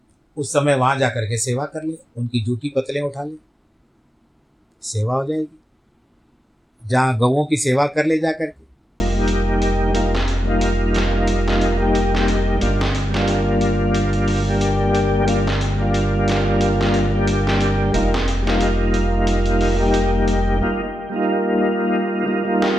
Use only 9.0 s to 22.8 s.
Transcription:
Already playing: F1 F4
9.10 G3 A#3
9.14 D#4 G4
9.28 closed hi-hat
9.62 closed hi-hat
9.93 G3 A#3 D#4 F4, closed hi-hat
10.15 snare
10.28 closed hi-hat
10.43 G3 A#3
10.47 D#4 F4
10.61 closed hi-hat
10.94 snare, closed hi-hat
11.27 closed hi-hat
11.48 snare
11.61 closed hi-hat
11.76 G3 A#3
11.80 D#4 G4
11.95 closed hi-hat
12.15 snare
12.28 closed hi-hat
12.59 G1 G3 A#3 D4 F4, closed hi-hat
12.81 snare
12.95 closed hi-hat
13.09 G3 A#3
13.13 D4 F4, snare
13.28 closed hi-hat
13.61 closed hi-hat
13.94 closed hi-hat
14.13 closed hi-hat
14.28 open hi-hat
14.42 G3 A#3
14.47 D4 G4
14.61 closed hi-hat
14.95 closed hi-hat
15.25 G3 A#3 D4 F4, closed hi-hat
15.47 snare
15.61 closed hi-hat
15.75 G3 A#3
15.80 D4 F4
15.94 closed hi-hat
16.28 snare, closed hi-hat
16.61 closed hi-hat
16.81 snare
16.94 closed hi-hat
17.09 G3 A#3
17.13 D4 G4
17.27 closed hi-hat
17.47 snare
17.61 closed hi-hat
17.92 F1 G3 A#3 D#4 F4, closed hi-hat
18.14 snare
18.28 closed hi-hat
18.42 G3 A#3
18.47 D#4 F4, snare
18.61 closed hi-hat
18.94 closed hi-hat
19.27 closed hi-hat
19.46 closed hi-hat
19.61 open hi-hat
19.76 G3 A#3
19.80 D#4 G4
19.94 closed hi-hat
20.28 closed hi-hat
20.60 G3 A#3 D#4 F4
21.09 G3 A#3
21.14 D#4 F4
22.26 G3 A#3 D#4 F4
22.44 G3 A#3 D#4 F4
22.62 snare

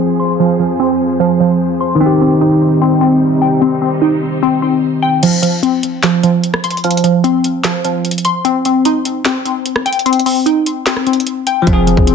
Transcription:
Already playing: F2 F3 C4 G#4 C5
0.20 C6
0.40 F3
0.60 F3
0.80 C4
1.20 F3
1.40 F3
1.81 C6
1.95 D#3
2.00 C3 G3 C4 D#4
2.06 G4
2.21 C4
2.41 D#4
2.81 C4
3.01 C4
3.41 G5
3.62 C4
3.82 C4
4.02 D#4
4.43 C4
4.62 C4
5.02 G5
5.23 F3, closed hi-hat, crash
5.42 F3, closed hi-hat
5.63 C4, closed hi-hat
5.83 closed hi-hat
6.03 F3, snare, clap, closed hi-hat
6.23 F3, closed hi-hat
6.44 closed hi-hat
6.54 cross-stick
6.64 C6, closed hi-hat
6.71 closed hi-hat
6.77 closed hi-hat
6.84 F3, closed hi-hat
6.91 closed hi-hat
6.97 closed hi-hat
7.04 F3, closed hi-hat
7.24 C4, closed hi-hat
7.44 closed hi-hat
7.64 F3, snare, clap, closed hi-hat
7.85 F3, closed hi-hat
8.05 closed hi-hat
8.11 closed hi-hat
8.18 closed hi-hat
8.25 C6, closed hi-hat
8.45 C4, closed hi-hat
8.65 C4, closed hi-hat
8.85 D#4, closed hi-hat
9.05 closed hi-hat
9.25 C4, snare, clap, closed hi-hat
9.45 C4, closed hi-hat
9.66 closed hi-hat
9.76 cross-stick
9.86 G5, closed hi-hat
9.93 closed hi-hat
9.99 closed hi-hat
10.06 C4, closed hi-hat
10.13 closed hi-hat
10.19 closed hi-hat
10.26 C4, open hi-hat
10.46 D#4, closed hi-hat
10.66 closed hi-hat
10.86 C4, snare, clap, closed hi-hat
10.97 cross-stick
11.07 C4, closed hi-hat
11.13 closed hi-hat
11.20 closed hi-hat
11.27 closed hi-hat
11.47 G5, closed hi-hat
11.62 F3
11.67 F1 F3 C4, kick, closed hi-hat
11.73 G#4
11.87 F3, closed hi-hat
11.97 F1, kick
12.07 C4, closed hi-hat

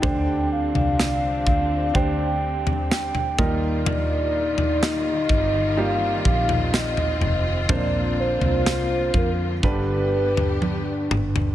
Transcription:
Already playing: G3
0.02 D2 D3 C4 D4 G4 C5 G5, kick, floor tom
0.52 F5
0.75 C2, floor tom
0.99 snare
1.46 D2, kick
1.94 D2 D4 G4 C5 G5, kick
2.67 floor tom
2.91 G5, snare
3.15 floor tom
3.38 D#2 A#2 D#3 G3 A#3 D#4 F4 A#4, kick, floor tom
3.86 D5, floor tom
4.58 floor tom
4.83 D#5, snare
5.29 G1 C4, kick
5.77 G3 A#3 D#4 F4 G4 F5
6.25 A#1 F5, kick
6.49 floor tom
6.74 D#5, snare
6.97 floor tom
7.20 F1, floor tom
7.68 A#1 D3 A#3 C4 D4 F4 C5 D5, kick, floor tom
8.20 C5
8.41 C2, floor tom
8.66 C5, snare
9.14 F2 A#4, kick
9.63 G1 G2 D3 G3 B3 D4 G4 B4, kick
10.37 floor tom
10.62 D4, high tom
11.11 G1, mid tom
11.36 floor tom

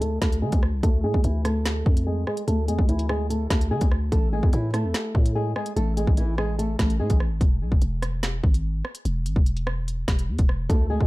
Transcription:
Already playing: D2
0.01 A3 A4, closed hi-hat
0.22 D2 A3 A4, kick, snare
0.32 closed hi-hat
0.42 D3 G#3 G#4
0.52 D2, kick, closed hi-hat
0.63 cross-stick
0.73 C2
0.83 D2 A3 A4, kick, closed hi-hat
1.04 A2 G#3 G#4
1.14 D2, kick
1.24 D2 E3 E4, closed hi-hat
1.45 A3 A4, cross-stick, closed hi-hat
1.66 snare, closed hi-hat
1.86 F2, kick
1.97 closed hi-hat
2.07 G#3 G#4
2.27 G#3 G#4, cross-stick
2.37 closed hi-hat
2.48 D2 A3 A4, closed hi-hat
2.68 F2 G#3 G#4, closed hi-hat
2.79 D2, kick
2.89 E3 E4, closed hi-hat
2.99 closed hi-hat
3.09 G#3 G#4, cross-stick
3.30 A3 A4, closed hi-hat
3.50 D2 A3 A4, kick, snare
3.61 closed hi-hat
3.71 D3 G#3 G#4
3.81 D2, kick, closed hi-hat
3.92 cross-stick
4.12 A1 A3 A4, kick, closed hi-hat
4.33 G#3 G#4
4.43 E2, kick
4.53 A2 E3 E4, closed hi-hat
4.74 A3 A4, cross-stick, closed hi-hat
4.84 E2
4.94 snare, closed hi-hat
5.15 A2, kick
5.26 closed hi-hat
5.35 G#3 G#4
5.56 G#3 G#4, cross-stick
5.66 closed hi-hat
5.76 A1 A3 A4, closed hi-hat
5.97 G#3 G#4, closed hi-hat
6.07 A1, kick
6.17 E3 E4, closed hi-hat
6.38 G#3 G#4, cross-stick
6.59 A3 A4, closed hi-hat
6.79 A1 A3 A4, kick, snare
6.90 closed hi-hat
7.00 A2 G#3 G#4
7.10 A1, kick, closed hi-hat
7.20 cross-stick
7.31 G#1
7.41 E1, kick, closed hi-hat
7.61 B1
7.72 E1, kick
7.82 E1, closed hi-hat
8.02 cross-stick, closed hi-hat
8.23 snare, closed hi-hat
8.44 G#1, kick
8.54 closed hi-hat
8.85 cross-stick
8.95 closed hi-hat
9.05 E1, closed hi-hat
9.26 G#1, closed hi-hat
9.36 E1, kick
9.46 closed hi-hat
9.57 closed hi-hat
9.67 cross-stick
9.88 closed hi-hat
10.08 E1, kick, snare
10.19 closed hi-hat
10.29 E2
10.39 E1, kick, closed hi-hat
10.49 cross-stick
10.70 D2 A3 A4, kick, closed hi-hat
10.90 G#3 G#4
11.00 A2, kick

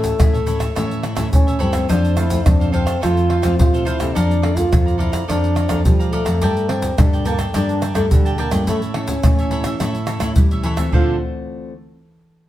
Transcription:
Already playing: A2 E3 A3 C#4 E4 A4 C#5 E5
0.04 pandeiro, shaker, surdo
0.19 A2 E3 A3 C#4, pandeiro, tamborim, shaker, surdo
0.33 A4 C#5 E5, pandeiro, shaker
0.46 E3 A3 C#4 E4 A4 C#5 E5, pandeiro, shaker
0.59 A4 C#5 E5, pandeiro, tamborim, shaker, surdo
0.75 A2 E3 A3 C#4 E4 A4 C#5 E5, pandeiro, tamborim, shaker, surdo
0.91 pandeiro, shaker
1.03 E4 A4 C#5 E5, pandeiro, tamborim, shaker
1.15 A2 E3 A3 C#4 E4 A4 C#5 E5, pandeiro, tamborim, shaker, surdo
1.33 A2 E3 C#4, pandeiro, shaker, surdo
1.47 A4 C#5 E5, pandeiro, shaker
1.59 G2 C4 E4 A4 C#5 E5, pandeiro
1.72 F3 A3 C4 A4 C#5 E5, pandeiro, tamborim, shaker, surdo
1.89 F2 D4 F4 A4 C5 F5, pandeiro, shaker, surdo
2.05 pandeiro, shaker
2.16 F3 A3 C4 E4 F4 A4 C5 F5, pandeiro, tamborim, shaker
2.30 F3 A3 C4, pandeiro, shaker, surdo
2.46 F2 C3 F3 A3 C4 D4, pandeiro, tamborim, shaker, surdo
2.60 A4 C5 F5, pandeiro, shaker
2.72 C4 F4 A4 C5 F5, pandeiro, surdo
2.86 A4 C5 F5, pandeiro, tamborim, shaker, surdo
3.01 F2 F3 A3 C4 F4 A4 C5 F5, pandeiro, tamborim, shaker, surdo
3.17 pandeiro, shaker
3.29 F4 A4 C5 F5, pandeiro, tamborim
3.42 F2 F3 A3 C4 F4 A4 C5 F5, pandeiro, tamborim, shaker, surdo
3.59 C3 F4, pandeiro, shaker, surdo
3.73 A4 C5 F5, pandeiro, shaker
3.85 E4 F4 A4 C5 F5, pandeiro, shaker
3.98 C3 A#3 D4 A4 C5 F5, pandeiro, tamborim, shaker, surdo
4.15 F2 F3 D4 A4 D5 F5 A#5, pandeiro, shaker, surdo
4.31 pandeiro, shaker
4.42 A#3 D4 A4 D5 F5 A#5, pandeiro, tamborim
4.56 A#3 D4 F4 A4, pandeiro, shaker, surdo
4.72 F2 F3 A#3 D4 A4, pandeiro, tamborim, shaker, surdo
4.86 D5 F5 A#5, pandeiro, shaker
4.98 E4 A4 D5 F5 A#5, pandeiro, surdo
5.12 D5 F5 A#5, pandeiro, tamborim, shaker, surdo
5.28 F2 F3 A#3 D4 A4 D5 F5 A#5, pandeiro, tamborim, shaker, surdo
5.44 pandeiro, shaker
5.55 A4 D5 F5 A#5, pandeiro, tamborim, shaker
5.69 F2 A#3 D4 A4 D5 F5 A#5, pandeiro, tamborim, shaker, surdo
5.85 F3 G3, pandeiro, shaker, surdo
5.99 D5 F5 A#5, pandeiro, shaker
6.12 A3 A4 D5 F5 A#5, pandeiro
6.25 F2 D4 A4 D5 F5 A#5, pandeiro, tamborim, shaker, surdo
6.41 G2 G3 A#4 D5 G5 A5, pandeiro, shaker, surdo
6.57 pandeiro, shaker
6.68 A#3 C4 D4 A4 A#4 D5 G5 A5, pandeiro, tamborim
6.82 pandeiro, shaker, surdo
6.98 G2 D3 A#3 D4 A4, pandeiro, tamborim, shaker, surdo
7.13 D5 G5 A5, pandeiro, shaker
7.25 A#3 D4 A4 A#4 D5 G5 A5, pandeiro, shaker
7.38 D5 G5 A5, pandeiro, tamborim, shaker, surdo
7.54 G2 G3 A#3 D4 A4 A#4 D5 G5 A5, pandeiro, tamborim, shaker, surdo
7.69 pandeiro, shaker
7.81 A#4 D5 G5 A5, pandeiro, tamborim, shaker
7.94 G2 A3 A#3 D4 A4 A#4 D5 G5 A5, pandeiro, tamborim, shaker, surdo
8.11 D3 G3, pandeiro, shaker, surdo
8.25 D5 G5 A5, pandeiro, shaker
8.38 A#3 A#4 D5 G5 A5, pandeiro
8.51 G2 A3 C#4 E4 D5 G5 A5, pandeiro, tamborim, shaker, surdo
8.67 A2 A3 E4 A4 C#5 E5, pandeiro, shaker, surdo
8.82 pandeiro, shaker
8.94 A3 C#4 E4 A4 C#5 E5, pandeiro, tamborim
9.08 A3 C#4 E4, pandeiro, shaker, surdo
9.23 A2 E3 A3 C#4 E4, pandeiro, tamborim, shaker, surdo
9.39 A4 C#5 E5, pandeiro, shaker
9.51 E4 A4 C#5 E5, pandeiro
9.64 A4 C#5 E5, pandeiro, tamborim, shaker, surdo
9.80 A2 A3 C#4 E4 A4 C#5 E5, pandeiro, tamborim, shaker, surdo
9.95 pandeiro, shaker
10.07 E4 A4 C#5 E5, pandeiro, tamborim, shaker
10.20 A2 A3 C#4 E4 A4 C#5 E5, pandeiro, tamborim, shaker, surdo
10.36 E3 G3, pandeiro, shaker, surdo
10.51 A4 C#5 E5, pandeiro, shaker
10.63 E3 E4 A4 C#5 E5, pandeiro
10.77 A3 C4 F4 A4 C#5 E5, pandeiro, tamborim, shaker, surdo
10.92 D3 A3 C4 D4 F4 A4 C5 F5, surdo

